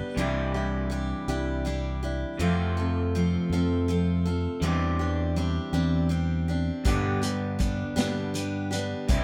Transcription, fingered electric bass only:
0.17 C2
1.28 C2
2.39 F2
3.50 F2
4.61 E2
5.72 E2
6.85 G2
7.96 G2
9.09 C2

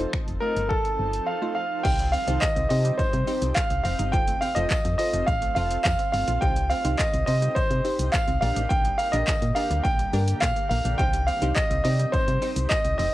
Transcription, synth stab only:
0.00 A3 D#4 F4 C5
0.42 A3 D#4 F4 D#5
1.42 A3 D#4 F4 C5
1.84 D#4 G4 C5
2.27 D#4 G4 C5
2.70 D#4 G4 C5
3.27 D#4 G4 C5
4.13 F4 A4 C5
4.56 F4 A4 C5
4.99 F4 A4 C5
5.56 F4 A4 C5
6.42 D#4 G4 C5
6.85 D#4 G4 C5
7.27 D#4 G4 C5
7.85 D#4 G4 C5
8.42 D4 G4 A#4
9.13 D4 G4 A#4
9.56 D4 G4 A#4
10.13 D4 G4 A#4
10.99 D#4 G4 C5
11.42 D#4 G4 C5
11.85 D#4 G4 D5
12.42 D#4 G4 C5

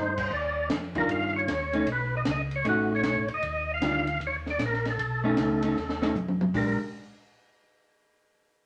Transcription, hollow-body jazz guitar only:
0.95 D#3 G3 D4 F4
1.73 A3 C#4 D#4
2.65 A3 C#4 D#4
3.82 D#3 G3 D4 F4
5.24 A3 C#4 D#4
5.63 A3 C#4 D#4
6.02 A3 C#4 D#4
6.54 G#3 D4 G4

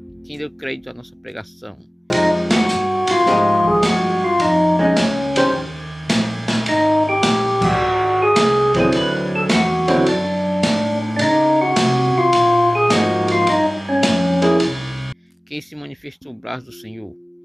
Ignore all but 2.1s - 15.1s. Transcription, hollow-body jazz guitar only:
Already playing: F3 G#3 D#4 G4
3.27 F3 G#3 D#4 G4
4.79 G#3 C#4 D#4
5.36 D#3 C#4 G4 C5
8.75 D3 F#3 C4 E4
9.88 D3 F#3 C4 E4
12.90 F3 A#3 D#4
14.42 A#3 E4 G#4

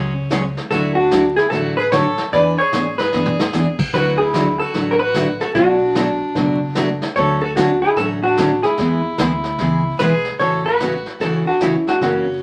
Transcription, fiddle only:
Already playing: C#4
0.70 F#4
0.97 D4
1.37 E4
1.53 F#4
1.78 G#4
1.92 A4
2.32 B4
2.59 G#4
3.00 G#4
3.95 F#4
4.21 E4
4.61 F#4
4.92 F#4
5.01 F#4
5.41 F#4
5.56 D4
7.16 A4
7.43 F#4
7.58 D4
7.84 E4
7.97 F#4
8.23 D4
8.64 E4
9.99 G#4
10.39 A4
10.66 F#4
11.20 F#4
11.46 D4
11.61 C#4
11.87 D4
12.01 C#4

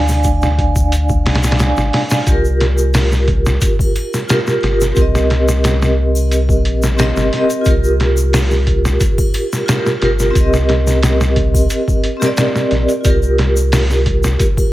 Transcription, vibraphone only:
Already playing: D4 D5 F5 G#5
1.57 D4 D5 F5
1.62 G#5
2.23 F4
2.27 G4
2.32 A#4
4.27 F4 G4
4.32 A#4
4.61 F4 G4
4.65 A#4
4.92 C4 G4
4.99 A#4 D#5
6.97 C4 G4 A#4
7.01 D#5
7.30 C4 G4 A#4
7.35 D#5
7.61 F4
7.66 G4
7.71 A#4
9.66 F4 G4
9.71 A#4
10.00 F4 G4
10.04 A#4
10.31 C4 G4
10.37 A#4 D#5
12.17 C4 G4
12.23 A#4 D5
13.01 F4
13.05 G4
13.10 A#4

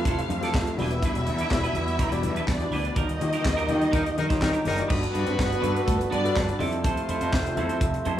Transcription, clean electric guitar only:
0.07 C4 E4 A4 C5
0.20 muted clean electric guitar stroke
0.30 muted clean electric guitar stroke
0.43 C4 E4 A4 D5
0.68 muted clean electric guitar stroke
0.80 G3 D4 E4 B4
0.93 muted clean electric guitar stroke
1.04 G3 D4 E4 B4
1.17 muted clean electric guitar stroke
1.28 muted clean electric guitar stroke
1.41 G3 D4 E4 D5
1.52 muted clean electric guitar stroke
1.64 G3 D4 E4 B4
1.76 muted clean electric guitar stroke
1.89 muted clean electric guitar stroke
1.99 G3 D4 E4 B4
2.12 muted clean electric guitar stroke
2.25 muted clean electric guitar stroke
2.37 G3 D4 E4 B4
2.61 muted clean electric guitar stroke
2.72 G3 D4 E4 B4
2.84 muted clean electric guitar stroke
2.96 A#3 D4 G4 A#4
3.09 muted clean electric guitar stroke
3.21 muted clean electric guitar stroke
3.33 A#3 D4 G4 A#4
3.45 muted clean electric guitar stroke
3.57 A#3 D4 G4 A#4
3.69 muted clean electric guitar stroke
3.81 muted clean electric guitar stroke
3.92 A#3 D4 G4 A#4
4.06 muted clean electric guitar stroke
4.17 muted clean electric guitar stroke
4.29 A#3 D4 G4 C5
4.41 muted clean electric guitar stroke
4.53 A#3 D4 G4 A#4
4.64 A#3 D4 G4 A#4
4.77 muted clean electric guitar stroke
4.88 B3 D4 F#4 B4
5.12 B3 D4 F#4 B4
5.25 B3 D4 F#4 B4
5.36 muted clean electric guitar stroke
5.50 muted clean electric guitar stroke
5.61 B3 D4 F#4 B4
5.73 B3 D4 F#4 B4
5.98 muted clean electric guitar stroke
6.10 B3 D4 F#4 B4
6.24 muted clean electric guitar stroke
6.48 muted clean electric guitar stroke
6.59 C4 E4 A4 D5
6.73 muted clean electric guitar stroke
6.84 C4 E4 A4 C5
7.09 C4 E4 A4 C5
7.21 C4 E4 A4 C5
7.33 muted clean electric guitar stroke
7.46 muted clean electric guitar stroke
7.58 C4 E4 A4 C5
7.70 C4 E4 A4 C5
7.95 muted clean electric guitar stroke
8.05 C4 E4 A4 C5

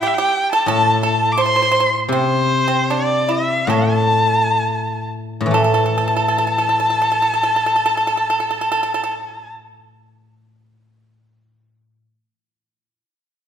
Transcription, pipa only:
0.03 G4
0.18 G4
0.53 A4
0.68 A4
1.03 A4
1.38 C5
1.46 C5
1.56 C5
1.62 C5
1.72 C5
1.80 C5
2.12 C4
2.68 C4
2.90 D4
3.29 E4
3.70 A4
5.54 A4
5.64 A4
5.74 A4
5.86 A4
5.98 A4
6.08 A4
6.16 A4
6.28 A4
6.38 A4
6.47 A4
6.58 A4
6.69 A4
6.80 A4
6.90 A4
7.02 A4
7.12 A4
7.22 A4
7.34 A4
7.43 A4
7.56 A4
7.66 A4
7.76 A4
7.86 A4
7.97 A4
8.07 A4
8.17 A4
8.30 A4
8.40 A4
8.51 A4
8.61 A4
8.72 A4
8.83 A4
8.94 A4
9.04 A4

